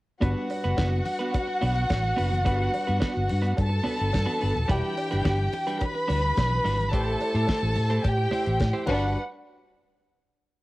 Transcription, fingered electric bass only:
0.22 0.33 G1 loud
0.65 0.75 F#1 medium
0.78 0.99 F#1 loud
1.63 1.83 B1 medium
1.91 2.11 A1 medium
2.19 2.46 F#1 medium
2.46 2.67 G1 loud
2.89 2.99 G2 medium
3.17 3.27 G1 medium
3.32 3.52 G2 loud
3.58 3.79 G2 medium
4.01 4.11 G1 medium
4.15 4.25 G2 medium
4.43 4.53 G1 medium
4.57 4.67 D#1 medium
4.70 4.80 E1 loud
5.13 5.23 G1 medium
5.26 5.46 G1 loud
6.10 6.30 D2 medium
6.38 6.58 B1 medium
6.65 6.94 G#1 medium
6.94 7.14 A1 loud
7.34 7.45 A2 medium
7.63 7.73 A1 loud
7.77 7.97 A2 medium
8.05 8.25 A2 loud
8.47 8.57 A1 medium
8.61 8.71 A2 medium
8.89 9.15 G1 medium

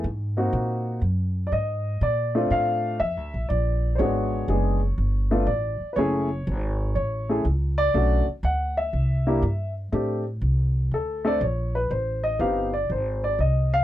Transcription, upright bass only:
0.04 0.52 G#2 medium
0.53 1.01 A#2 medium
1.02 1.50 F#2 medium
1.52 2.00 G#2 medium
2.01 2.49 A#2 medium
2.51 2.99 A2 medium
3.00 3.17 F2 medium
3.17 3.33 D2 medium
3.34 3.49 A#1 medium
3.50 3.98 A#1 medium
3.99 4.47 G#1 medium
4.48 4.96 F#1 medium
4.98 5.46 G1 medium
5.47 5.78 A1 medium
5.80 muted upright bass stroke soft
5.96 6.44 F#1 medium
6.47 6.94 G#1 medium
6.96 7.44 A1 medium
7.45 7.93 C#2 medium
7.94 8.25 B1 medium
8.27 muted upright bass stroke soft
8.43 8.91 D2 medium
8.93 9.41 C2 medium
9.42 9.90 G2 medium
9.92 10.40 A2 medium
10.41 10.89 C2 medium
10.91 11.39 D2 medium
11.41 11.89 A#1 medium
11.91 12.38 A1 medium
12.39 12.87 G1 medium
12.90 13.37 G#1 medium
13.39 13.84 C2 medium

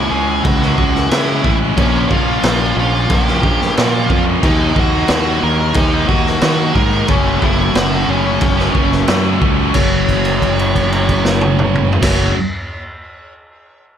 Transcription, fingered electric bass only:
0.12 0.40 C#2 medium
0.45 0.74 C#2 loud
0.78 1.07 C#2 medium
1.11 1.40 C#3 loud
1.45 1.73 A1 loud
1.77 2.06 A#1 loud
2.11 2.39 A#1 medium
2.43 2.72 A#1 loud
2.77 3.06 A#1 medium
3.10 3.39 A#1 loud
3.43 3.72 A#1 medium
3.78 4.06 A#2 loud
4.10 4.39 F2 loud
4.43 4.72 D#2 loud
4.76 5.05 D#2 medium
5.10 5.39 D#2 loud
5.43 5.72 D#2 medium
5.75 6.05 D#2 loud
6.08 6.38 D#2 medium
6.42 6.71 D#3 loud
6.75 7.04 G#2 loud
7.09 7.38 F#1 loud
7.42 7.71 F#1 medium
7.75 8.04 F#1 medium
8.08 8.38 F#1 medium
8.42 8.71 F#1 loud
8.75 9.04 F#1 medium
9.09 9.38 F#2 loud
9.41 9.71 C#2 loud
9.75 11.91 F#1 loud
12.02 12.31 F#1 loud

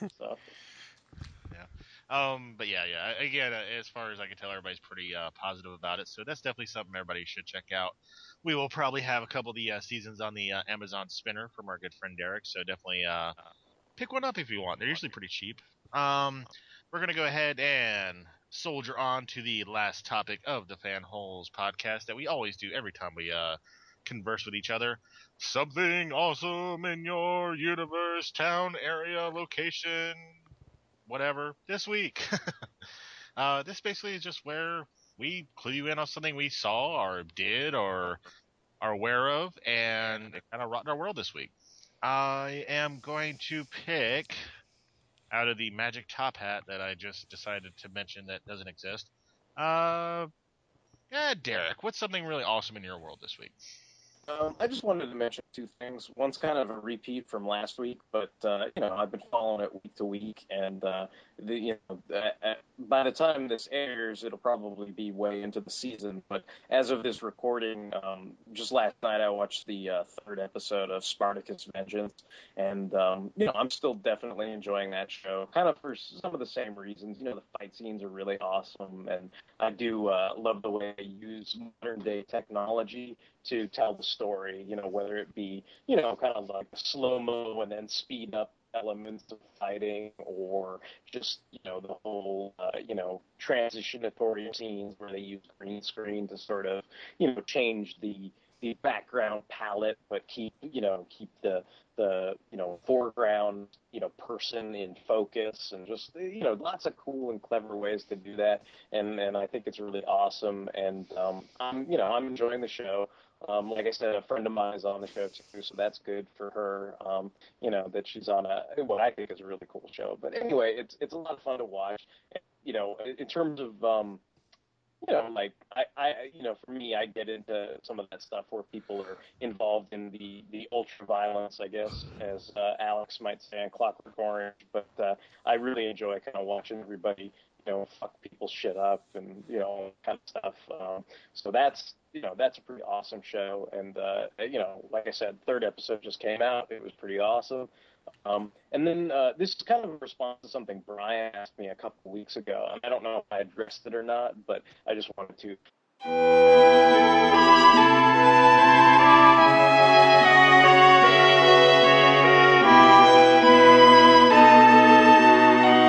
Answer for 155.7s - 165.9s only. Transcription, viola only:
156.08 156.95 B4 soft
156.94 157.35 A4 soft
157.34 157.79 G4 soft
157.78 158.15 A4 soft
158.15 158.60 B4 soft
158.58 159.00 C5 soft
158.99 159.38 D5 soft
159.39 160.24 E5 soft
160.22 160.65 D#5 soft
160.64 161.05 C#5 soft
161.03 161.41 A#4 soft
161.42 161.85 B4 medium
161.83 162.25 C#5 soft
162.24 162.63 A#4 soft
162.63 163.05 G4 soft
163.03 164.32 B4 medium
164.31 165.18 A4 medium
165.17 165.89 F#4 soft

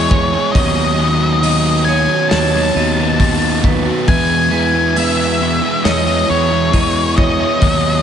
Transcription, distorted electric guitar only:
0.00 0.52 E3 loud
0.00 0.52 G#3 loud
0.00 0.34 B3 loud
0.00 0.32 E4 loud
0.00 0.31 G#4 loud
0.32 0.55 B3 medium
0.32 0.53 E4 medium
0.32 0.52 G#4 medium
0.54 0.96 D#3 medium
0.54 0.98 F#3 medium
0.54 0.99 B3 medium
0.54 0.99 F#4 medium
0.98 1.40 D#3 medium
0.98 1.21 F#3 medium
0.98 1.20 B3 medium
0.98 1.18 F#4 medium
1.19 1.41 F#3 medium
1.19 1.43 B3 medium
1.19 1.43 F#4 medium
1.41 1.84 D#3 loud
1.41 1.85 F#3 loud
1.41 1.87 B3 loud
1.41 1.87 F#4 loud
1.86 2.53 D#3 medium
1.86 2.10 F#3 medium
1.86 2.09 B3 medium
1.86 2.07 F#4 loud
2.08 2.54 F#3 medium
2.08 2.54 B3 medium
2.08 2.51 F#4 medium
2.53 2.74 F#3 medium
2.53 2.76 B3 medium
2.53 2.76 F#4 medium
2.75 3.18 D#3 medium
2.75 2.98 F#3 loud
2.75 2.97 B3 loud
2.75 2.96 F#4 loud
2.97 3.19 F#3 medium
2.97 3.20 B3 medium
2.97 3.20 F#4 medium
3.19 4.05 D#3 loud
3.19 3.87 F#3 loud
3.19 3.87 B3 loud
3.19 3.84 F#4 loud
3.85 4.07 F#3 medium
3.85 4.09 B3 medium
3.85 4.05 F#4 medium
4.07 4.50 E3 medium
4.07 4.51 G#3 loud
4.07 4.53 B3 loud
4.07 4.53 E4 loud
4.51 4.94 E3 medium
4.51 4.75 G#3 medium
4.51 4.75 B3 medium
4.51 4.73 E4 loud
4.74 4.96 G#3 medium
4.74 4.97 B3 medium
4.74 4.97 E4 medium
4.95 5.39 E3 loud
4.95 5.40 G#3 loud
4.95 5.42 B3 loud
4.95 5.41 E4 loud
5.40 6.07 E3 medium
5.40 5.63 G#3 medium
5.40 5.63 B3 medium
5.40 5.61 E4 medium
5.62 6.07 G#3 medium
5.62 6.07 B3 medium
5.62 6.05 E4 medium
6.06 6.28 G#3 medium
6.06 6.30 B3 medium
6.06 6.29 E4 medium
6.28 6.71 E3 medium
6.28 6.51 G#3 medium
6.28 6.51 B3 loud
6.28 6.49 E4 loud
6.50 6.72 G#3 medium
6.50 6.73 B3 medium
6.50 6.73 E4 medium
6.72 7.59 E3 loud
6.72 7.40 G#3 loud
6.72 7.40 B3 loud
6.72 7.37 E4 loud
7.38 7.60 G#3 medium
7.38 7.63 B3 medium
7.38 7.59 E4 medium
7.61 8.02 D#3 loud
7.61 8.02 F#3 medium
7.61 8.02 B3 medium
7.61 8.02 D#4 loud

